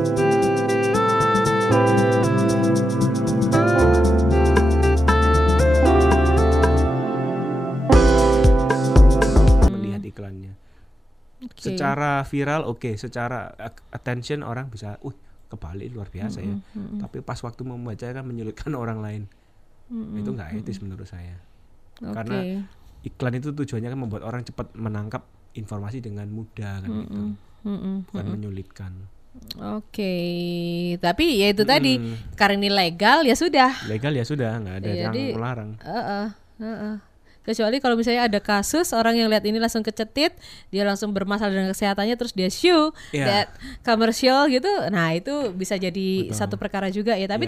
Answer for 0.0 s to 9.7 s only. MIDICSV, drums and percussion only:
0, 0, Header, 1, 2, 480
1, 0, Start_track
1, 0, Key_signature, 0, "minor"
1, 0, Tempo, 517241
1, 1594, Time_signature, 4, 2, 24, 8
1, 8984, End_track
2, 0, Start_track
2, 0, Title_t, "Drums"
2, 45, Note_on_c, 9, 82, 47
2, 138, Note_off_c, 9, 82, 0
2, 154, Note_on_c, 9, 64, 58
2, 155, Note_on_c, 9, 82, 70
2, 247, Note_off_c, 9, 64, 0
2, 248, Note_off_c, 9, 82, 0
2, 290, Note_on_c, 9, 82, 49
2, 383, Note_off_c, 9, 82, 0
2, 393, Note_on_c, 9, 82, 87
2, 396, Note_on_c, 9, 63, 62
2, 486, Note_off_c, 9, 82, 0
2, 488, Note_off_c, 9, 63, 0
2, 526, Note_on_c, 9, 82, 50
2, 618, Note_off_c, 9, 82, 0
2, 641, Note_on_c, 9, 82, 73
2, 734, Note_off_c, 9, 82, 0
2, 772, Note_on_c, 9, 82, 55
2, 864, Note_off_c, 9, 82, 0
2, 877, Note_on_c, 9, 63, 72
2, 877, Note_on_c, 9, 82, 89
2, 970, Note_off_c, 9, 63, 0
2, 970, Note_off_c, 9, 82, 0
2, 1006, Note_on_c, 9, 82, 47
2, 1099, Note_off_c, 9, 82, 0
2, 1113, Note_on_c, 9, 64, 64
2, 1120, Note_on_c, 9, 82, 66
2, 1206, Note_off_c, 9, 64, 0
2, 1212, Note_off_c, 9, 82, 0
2, 1249, Note_on_c, 9, 63, 72
2, 1252, Note_on_c, 9, 82, 54
2, 1342, Note_off_c, 9, 63, 0
2, 1345, Note_off_c, 9, 82, 0
2, 1350, Note_on_c, 9, 82, 100
2, 1354, Note_on_c, 9, 64, 71
2, 1443, Note_off_c, 9, 82, 0
2, 1447, Note_off_c, 9, 64, 0
2, 1491, Note_on_c, 9, 82, 49
2, 1584, Note_off_c, 9, 82, 0
2, 1595, Note_on_c, 9, 82, 64
2, 1688, Note_off_c, 9, 82, 0
2, 1734, Note_on_c, 9, 82, 56
2, 1827, Note_off_c, 9, 82, 0
2, 1831, Note_on_c, 9, 63, 78
2, 1834, Note_on_c, 9, 82, 77
2, 1924, Note_off_c, 9, 63, 0
2, 1926, Note_off_c, 9, 82, 0
2, 1966, Note_on_c, 9, 82, 46
2, 2058, Note_off_c, 9, 82, 0
2, 2074, Note_on_c, 9, 64, 55
2, 2075, Note_on_c, 9, 82, 72
2, 2167, Note_off_c, 9, 64, 0
2, 2168, Note_off_c, 9, 82, 0
2, 2210, Note_on_c, 9, 82, 51
2, 2302, Note_off_c, 9, 82, 0
2, 2312, Note_on_c, 9, 82, 84
2, 2315, Note_on_c, 9, 63, 63
2, 2405, Note_off_c, 9, 82, 0
2, 2408, Note_off_c, 9, 63, 0
2, 2444, Note_on_c, 9, 82, 51
2, 2537, Note_off_c, 9, 82, 0
2, 2560, Note_on_c, 9, 82, 72
2, 2653, Note_off_c, 9, 82, 0
2, 2689, Note_on_c, 9, 82, 57
2, 2782, Note_off_c, 9, 82, 0
2, 2796, Note_on_c, 9, 82, 91
2, 2799, Note_on_c, 9, 63, 75
2, 2888, Note_off_c, 9, 82, 0
2, 2891, Note_off_c, 9, 63, 0
2, 2924, Note_on_c, 9, 82, 50
2, 3016, Note_off_c, 9, 82, 0
2, 3035, Note_on_c, 9, 64, 65
2, 3038, Note_on_c, 9, 82, 66
2, 3128, Note_off_c, 9, 64, 0
2, 3131, Note_off_c, 9, 82, 0
2, 3171, Note_on_c, 9, 63, 68
2, 3171, Note_on_c, 9, 82, 55
2, 3264, Note_off_c, 9, 63, 0
2, 3264, Note_off_c, 9, 82, 0
2, 3269, Note_on_c, 9, 82, 92
2, 3277, Note_on_c, 9, 64, 69
2, 3362, Note_off_c, 9, 82, 0
2, 3370, Note_off_c, 9, 64, 0
2, 3411, Note_on_c, 9, 82, 48
2, 3504, Note_off_c, 9, 82, 0
2, 3515, Note_on_c, 9, 82, 66
2, 3607, Note_off_c, 9, 82, 0
2, 3654, Note_on_c, 9, 82, 54
2, 3747, Note_off_c, 9, 82, 0
2, 3753, Note_on_c, 9, 63, 76
2, 3754, Note_on_c, 9, 82, 76
2, 3846, Note_off_c, 9, 63, 0
2, 3847, Note_off_c, 9, 82, 0
2, 3886, Note_on_c, 9, 82, 47
2, 3978, Note_off_c, 9, 82, 0
2, 3996, Note_on_c, 9, 64, 58
2, 3996, Note_on_c, 9, 82, 74
2, 4088, Note_off_c, 9, 64, 0
2, 4088, Note_off_c, 9, 82, 0
2, 4131, Note_on_c, 9, 82, 49
2, 4224, Note_off_c, 9, 82, 0
2, 4234, Note_on_c, 9, 82, 88
2, 4236, Note_on_c, 9, 63, 66
2, 4239, Note_on_c, 9, 37, 96
2, 4327, Note_off_c, 9, 82, 0
2, 4329, Note_off_c, 9, 63, 0
2, 4332, Note_off_c, 9, 37, 0
2, 4365, Note_on_c, 9, 82, 52
2, 4458, Note_off_c, 9, 82, 0
2, 4481, Note_on_c, 9, 82, 72
2, 4573, Note_off_c, 9, 82, 0
2, 4611, Note_on_c, 9, 82, 57
2, 4704, Note_off_c, 9, 82, 0
2, 4716, Note_on_c, 9, 37, 84
2, 4717, Note_on_c, 9, 63, 76
2, 4717, Note_on_c, 9, 82, 90
2, 4809, Note_off_c, 9, 37, 0
2, 4809, Note_off_c, 9, 63, 0
2, 4810, Note_off_c, 9, 82, 0
2, 4846, Note_on_c, 9, 82, 49
2, 4938, Note_off_c, 9, 82, 0
2, 4953, Note_on_c, 9, 64, 65
2, 4960, Note_on_c, 9, 82, 68
2, 5046, Note_off_c, 9, 64, 0
2, 5052, Note_off_c, 9, 82, 0
2, 5089, Note_on_c, 9, 63, 74
2, 5092, Note_on_c, 9, 82, 54
2, 5181, Note_off_c, 9, 63, 0
2, 5185, Note_off_c, 9, 82, 0
2, 5190, Note_on_c, 9, 82, 96
2, 5194, Note_on_c, 9, 64, 72
2, 5283, Note_off_c, 9, 82, 0
2, 5287, Note_off_c, 9, 64, 0
2, 5331, Note_on_c, 9, 82, 50
2, 5423, Note_off_c, 9, 82, 0
2, 5434, Note_on_c, 9, 82, 65
2, 5527, Note_off_c, 9, 82, 0
2, 5574, Note_on_c, 9, 82, 57
2, 5667, Note_off_c, 9, 82, 0
2, 5672, Note_on_c, 9, 63, 80
2, 5673, Note_on_c, 9, 82, 80
2, 5677, Note_on_c, 9, 37, 84
2, 5765, Note_off_c, 9, 63, 0
2, 5766, Note_off_c, 9, 82, 0
2, 5770, Note_off_c, 9, 37, 0
2, 5804, Note_on_c, 9, 82, 48
2, 5897, Note_off_c, 9, 82, 0
2, 5914, Note_on_c, 9, 64, 58
2, 5915, Note_on_c, 9, 82, 70
2, 6006, Note_off_c, 9, 64, 0
2, 6008, Note_off_c, 9, 82, 0
2, 6050, Note_on_c, 9, 82, 49
2, 6143, Note_off_c, 9, 82, 0
2, 6154, Note_on_c, 9, 82, 90
2, 6156, Note_on_c, 9, 63, 63
2, 6158, Note_on_c, 9, 37, 92
2, 6246, Note_off_c, 9, 82, 0
2, 6249, Note_off_c, 9, 63, 0
2, 6251, Note_off_c, 9, 37, 0
2, 6285, Note_on_c, 9, 82, 54
2, 6377, Note_off_c, 9, 82, 0
2, 7353, Note_on_c, 9, 82, 68
2, 7354, Note_on_c, 9, 36, 110
2, 7354, Note_on_c, 9, 49, 102
2, 7446, Note_off_c, 9, 82, 0
2, 7447, Note_off_c, 9, 36, 0
2, 7447, Note_off_c, 9, 49, 0
2, 7493, Note_on_c, 9, 82, 60
2, 7586, Note_off_c, 9, 82, 0
2, 7593, Note_on_c, 9, 46, 48
2, 7593, Note_on_c, 9, 82, 87
2, 7686, Note_off_c, 9, 46, 0
2, 7686, Note_off_c, 9, 82, 0
2, 7724, Note_on_c, 9, 82, 52
2, 7817, Note_off_c, 9, 82, 0
2, 7834, Note_on_c, 9, 36, 94
2, 7834, Note_on_c, 9, 82, 75
2, 7927, Note_off_c, 9, 36, 0
2, 7927, Note_off_c, 9, 82, 0
2, 7969, Note_on_c, 9, 82, 55
2, 8062, Note_off_c, 9, 82, 0
2, 8072, Note_on_c, 9, 46, 57
2, 8072, Note_on_c, 9, 82, 99
2, 8076, Note_on_c, 9, 37, 103
2, 8165, Note_off_c, 9, 46, 0
2, 8165, Note_off_c, 9, 82, 0
2, 8169, Note_off_c, 9, 37, 0
2, 8203, Note_on_c, 9, 82, 58
2, 8296, Note_off_c, 9, 82, 0
2, 8313, Note_on_c, 9, 36, 119
2, 8319, Note_on_c, 9, 82, 80
2, 8406, Note_off_c, 9, 36, 0
2, 8411, Note_off_c, 9, 82, 0
2, 8449, Note_on_c, 9, 82, 62
2, 8542, Note_off_c, 9, 82, 0
2, 8554, Note_on_c, 9, 37, 92
2, 8555, Note_on_c, 9, 46, 59
2, 8555, Note_on_c, 9, 82, 99
2, 8647, Note_off_c, 9, 37, 0
2, 8648, Note_off_c, 9, 46, 0
2, 8648, Note_off_c, 9, 82, 0
2, 8684, Note_on_c, 9, 82, 53
2, 8777, Note_off_c, 9, 82, 0
2, 8793, Note_on_c, 9, 36, 102
2, 8797, Note_on_c, 9, 82, 73
2, 8886, Note_off_c, 9, 36, 0
2, 8890, Note_off_c, 9, 82, 0
2, 8930, Note_on_c, 9, 82, 63
2, 8984, Note_off_c, 9, 82, 0
2, 8984, End_track
0, 0, End_of_file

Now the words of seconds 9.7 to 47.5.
melihat iklannya. oke. Secara viral oke, secara ak- attention orang bisa, uh kebalik luar biasa ya. Tapi pas waktu membaca kan menyulitkan orang lain. Itu nggak etis menurut saya. Oke. Karena iklan itu tujuannya kan membuat orang cepat menangkap informasi dengan mudah kan gitu. Mm-mm. Bukan menyulitkan. Oke, tapi ya itu tadi karena ini legal ya sudah. Legal ya sudah, nggak ada yang jadi- melarang. Heeh, heeh. Kecuali kalau misalnya ada kasus orang yang lihat ini langsung kecetit, dia langsung bermasalah dengan kesehatannya terus dia sue Iya. that commercial gitu. Nah, itu bisa jadi satu perkara juga ya. Tapi